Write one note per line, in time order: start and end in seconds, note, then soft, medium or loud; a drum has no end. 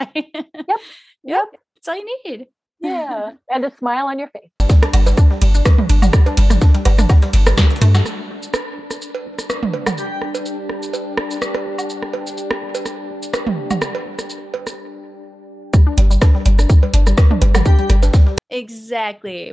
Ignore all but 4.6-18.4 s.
4.60 8.04 D4 medium
4.70 4.72 G3 medium
4.70 kick loud
4.70 snare loud
4.70 shaker medium
4.70 shaker soft
4.83 4.86 D4 medium
4.83 cross-stick medium
4.83 snare soft
4.83 closed hi-hat soft
4.93 5.13 G1 loud
4.93 4.98 G3 medium
4.93 closed hi-hat medium
4.93 ride medium
4.93 low woodblock soft
4.93 shaker medium
5.06 5.09 G3 medium
5.06 cowbell medium
5.06 shaker medium
5.17 5.22 D4 medium
5.17 kick loud
5.17 cross-stick soft
5.17 shaker soft
5.17 shaker medium
5.31 5.35 G3 medium
5.31 snare soft
5.41 5.61 G1 medium
5.41 5.44 G3 medium
5.41 closed hi-hat medium
5.41 ride medium
5.41 shaker medium
5.54 5.59 D4 medium
5.54 shaker medium
5.65 5.70 G3 medium
5.65 kick loud
5.65 cross-stick loud
5.65 cross-stick soft
5.65 snare loud
5.65 cowbell medium
5.65 shaker soft
5.65 shaker medium
5.78 5.81 G3 medium
5.78 mid tom medium
5.89 6.09 G1 medium
5.89 5.94 D4 medium
5.89 closed hi-hat medium
5.89 ride medium
5.89 shaker medium
6.02 6.06 G3 medium
6.02 snare soft
6.02 mid tom medium
6.02 low woodblock medium
6.02 shaker medium
6.13 6.16 G3 medium
6.13 kick loud
6.13 cross-stick medium
6.13 shaker soft
6.13 shaker medium
6.26 6.30 D4 medium
6.26 closed hi-hat soft
6.26 cowbell medium
6.37 6.57 G1 loud
6.37 6.42 G3 medium
6.37 closed hi-hat medium
6.37 ride medium
6.37 shaker medium
6.50 6.53 G3 medium
6.50 cross-stick soft
6.50 snare soft
6.50 closed hi-hat soft
6.50 mid tom medium
6.50 shaker medium
6.61 6.66 D4 medium
6.61 kick loud
6.61 snare loud
6.61 shaker soft
6.61 shaker medium
6.74 6.78 G3 medium
6.74 snare medium
6.74 closed hi-hat soft
6.85 7.05 G1 loud
6.85 6.88 G3 medium
6.85 closed hi-hat medium
6.85 ride medium
6.85 cowbell medium
6.85 low woodblock medium
6.85 shaker medium
6.98 7.02 D4 medium
6.98 cross-stick soft
6.98 closed hi-hat soft
6.98 mid tom medium
6.98 shaker medium
7.09 7.14 G3 medium
7.09 kick loud
7.09 snare loud
7.09 low woodblock medium
7.09 shaker soft
7.09 shaker medium
7.22 7.25 G3 medium
7.22 snare loud
7.22 shaker medium
7.33 7.53 G1 medium
7.33 snare loud
7.33 closed hi-hat medium
7.33 ride medium
7.33 shaker medium
7.46 7.51 G3 medium
7.46 cross-stick medium
7.46 snare loud
7.46 cowbell medium
7.46 shaker medium
7.57 7.60 D3 loud
7.57 kick loud
7.57 cross-stick loud
7.57 snare loud
7.57 shaker medium
7.57 shaker soft
7.70 snare medium
7.70 shaker medium
7.76 snare medium
7.76 shaker medium
7.81 8.01 G2 loud
7.81 7.86 A3 loud
7.81 cross-stick soft
7.81 snare loud
7.81 closed hi-hat medium
7.81 ride medium
7.81 shaker medium
7.95 8.00 A3 loud
7.95 snare soft
7.95 snare medium
7.95 low woodblock medium
7.95 shaker medium
8.06 14.78 D4 medium
8.06 14.78 G4 medium
8.06 cross-stick soft
8.06 shaker soft
8.29 8.49 G1 medium
8.43 shaker soft
8.54 14.78 D5 medium
8.54 cross-stick medium
8.54 cowbell medium
8.54 shaker soft
8.77 8.97 G1 medium
8.91 cross-stick soft
8.91 shaker soft
9.02 14.78 G5 medium
9.02 shaker soft
9.15 cowbell medium
9.26 9.45 G1 medium
9.38 cross-stick soft
9.38 shaker soft
9.50 cross-stick loud
9.50 shaker soft
9.63 mid tom medium
9.74 9.93 G1 medium
9.74 cowbell medium
9.86 cross-stick medium
9.86 mid tom medium
9.86 low woodblock soft
9.86 shaker soft
9.98 10.06 G4 medium
9.98 shaker soft
10.11 10.18 G4 medium
10.22 10.41 G1 loud
10.22 cross-stick soft
10.35 cowbell medium
10.35 shaker soft
10.46 shaker soft
10.69 10.89 G1 medium
10.69 cross-stick soft
10.83 shaker soft
10.93 cowbell medium
10.93 shaker soft
11.17 11.37 G1 medium
11.17 cross-stick medium
11.31 shaker soft
11.42 cross-stick loud
11.42 shaker soft
11.55 cross-stick soft
11.55 cowbell medium
11.66 11.85 G1 medium
11.78 low woodblock medium
11.78 shaker soft
11.90 shaker soft
12.02 cross-stick soft
12.13 12.33 G1 medium
12.13 cowbell medium
12.27 shaker soft
12.38 shaker soft
12.51 cross-stick medium
12.62 12.81 G1 medium
12.75 cowbell medium
12.75 shaker soft
12.86 cross-stick soft
12.86 shaker soft
13.10 13.29 G1 medium
13.23 shaker soft
13.34 cross-stick loud
13.34 cross-stick soft
13.34 cowbell medium
13.34 shaker soft
13.47 mid tom medium
13.58 13.77 G1 medium
13.71 mid tom medium
13.71 low woodblock medium
13.71 shaker soft
13.82 cross-stick medium
13.82 shaker soft
13.95 cowbell medium
14.06 14.25 G1 medium
14.19 cross-stick soft
14.19 shaker soft
14.30 shaker soft
14.54 14.73 G1 medium
14.54 cowbell medium
14.67 cross-stick soft
14.67 shaker soft
15.74 15.76 G3 medium
15.74 kick loud
15.74 cross-stick soft
15.74 shaker medium
15.74 shaker soft
15.87 15.90 D4 medium
15.97 16.17 G1 loud
15.97 16.02 G3 medium
15.97 snare medium
15.97 closed hi-hat loud
15.97 shaker medium
16.11 16.13 G3 medium
16.11 shaker medium
16.22 16.26 D4 medium
16.22 kick loud
16.22 cross-stick medium
16.22 snare loud
16.22 cowbell medium
16.22 shaker medium
16.22 shaker soft
16.35 16.38 G3 medium
16.35 snare soft
16.46 16.65 G1 loud
16.46 16.48 G3 medium
16.46 closed hi-hat medium
16.46 shaker medium
16.59 16.63 D4 medium
16.59 cross-stick soft
16.59 shaker medium
16.70 16.74 G3 medium
16.70 kick loud
16.70 shaker medium
16.70 shaker soft
16.83 16.85 G3 medium
16.83 cowbell medium
16.93 17.13 G1 medium
16.93 16.98 D4 medium
16.93 closed hi-hat medium
16.93 shaker medium
17.07 17.11 G3 medium
17.07 cross-stick soft
17.07 shaker medium
17.18 17.20 G3 medium
17.18 kick loud
17.18 cross-stick loud
17.18 snare loud
17.18 shaker medium
17.18 shaker soft
17.31 17.35 D4 medium
17.31 mid tom loud
17.42 17.61 G1 medium
17.42 17.46 G3 medium
17.42 closed hi-hat medium
17.42 cowbell medium
17.42 shaker medium
17.55 17.57 G3 medium
17.55 cross-stick medium
17.55 snare soft
17.55 mid tom medium
17.55 low woodblock medium
17.55 shaker medium
17.65 17.70 D4 medium
17.65 17.74 G4 medium
17.65 kick loud
17.65 shaker soft
17.65 shaker medium
17.79 17.82 G3 medium
17.79 17.86 G4 medium
17.79 closed hi-hat soft
17.90 18.09 G1 loud
17.90 17.92 G3 medium
17.90 cross-stick soft
17.90 closed hi-hat medium
17.90 shaker medium
18.03 18.06 D4 medium
18.03 snare soft
18.03 cowbell medium
18.03 shaker medium
18.14 18.18 G3 medium
18.14 kick loud
18.14 snare loud
18.14 shaker medium
18.14 shaker soft
18.27 18.29 G3 medium
18.27 snare medium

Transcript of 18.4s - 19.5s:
Exactly.